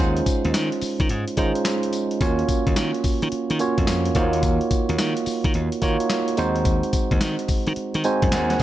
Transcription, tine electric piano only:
0.00 G#3 C#4 D#4 F4 C5
1.37 G#3 C#4 D#4 F4 C5
2.21 A#3 C#4 F4 F#4 C#5
3.60 A#3 C#4 F4 F#4 C#5
4.15 A#3 D#4 F4 F#4 C5
4.23 C#5
5.82 A#3 D#4 F4 F#4 C#5
6.37 G#3 C4 D#4 F#4 C5
8.04 G#3 C4 D#4 F#4 C5 G#5
8.32 C5 F#5 G#5
8.50 A#4 F#5

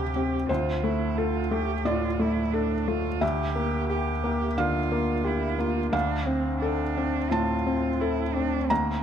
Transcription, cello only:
Already playing: G4
0.50 F4
0.84 E4
1.18 F4
1.52 G4
1.86 F4
2.21 E4
2.54 D4
2.88 F4
3.23 G4
3.90 G4
4.60 F4
5.27 E4
5.60 F4
5.92 D4
6.26 C4
6.61 D4
7.30 F4
8.01 E4
8.34 D4
8.69 A#3

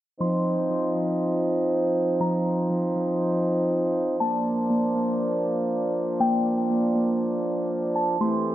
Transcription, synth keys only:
0.20 F3
0.70 F3
0.95 F3
2.20 F3
2.70 F3
2.96 F3
4.21 A#3
4.70 A#3
4.95 A#3
6.20 A#3
6.70 A#3
6.95 A#3
8.21 A3

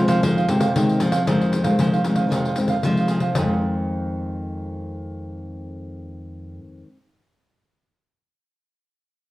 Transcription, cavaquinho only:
0.09 G#4 C5 F5
0.23 D#4 G#4 C5 F5
0.37 G#4 C5 F5
0.48 muted cavaquinho stroke
0.60 G#4 C5 F5
1.00 D#4 G#4 C5 F5
1.12 G#4 C5 F5
1.27 D#4 G#4 C5 F5
1.52 muted cavaquinho stroke
1.64 G#4 C5 F5
1.79 D#4 G#4 C5 F5
1.93 G#4 C5 F5
2.04 D#4 G#4 C5 F5
2.16 G#4 C5 F5
2.32 D#4 G#4 C5 F5
2.46 G#4 C5 F5
2.58 muted cavaquinho stroke
2.69 G#4 C5 F5
2.98 G#4 C5 F5
3.09 D#4 G#4 C5 F5
3.22 G#4 C5 F5
3.37 D#4 G#4 C5 F5

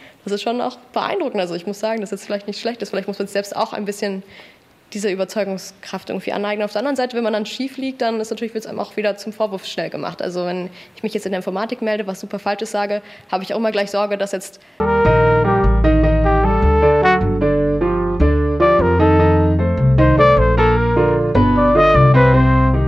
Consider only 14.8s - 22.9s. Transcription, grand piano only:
Already playing: G3 G4 A#4
15.05 D#3 D#4 D#5
15.44 G3 G4 A#4
15.84 D#3 D#4 D#5
16.03 D#3 D#4 D#5
16.43 G3 G4 A4
16.82 D3 D4 D5
17.02 F#3 F#4 A4
17.41 D3 D4 D5
17.81 F3 F4 G4
18.20 D3 D4 D5
18.60 F3 F4 G4
18.99 D#3 D#4 D#5
19.19 D#3 D#4 D#5
19.59 A3 A4 C5
19.98 D#3 D#4 D#5
20.17 A3 A4 C5
20.57 A#2 A#3 A#4
20.96 D3 D4 F4
21.35 B2 B3 B4
21.75 D3 D4 F4
22.14 C3 C4 C5
22.34 C3 C4 C5
22.73 D#3 D#4 G4

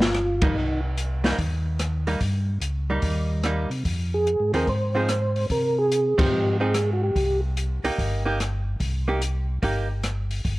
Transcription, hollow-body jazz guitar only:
0.42 G3 A#3 D#4
1.24 G3 A#3 D#4
2.07 G3 A#3 D#4
2.90 G3 A#3 D#4
3.44 G3 A#3 D#4
4.54 F3 C4 D#4 G#4
4.95 F3 C4 D#4 G#4
6.18 F3 C4 D#4
6.60 F3 C4 D#4 G#4
7.84 A#3 D#4 G4
8.25 A#3 D#4 G4
9.08 A#3 D#4 G4
9.62 A#3 D#4 G4

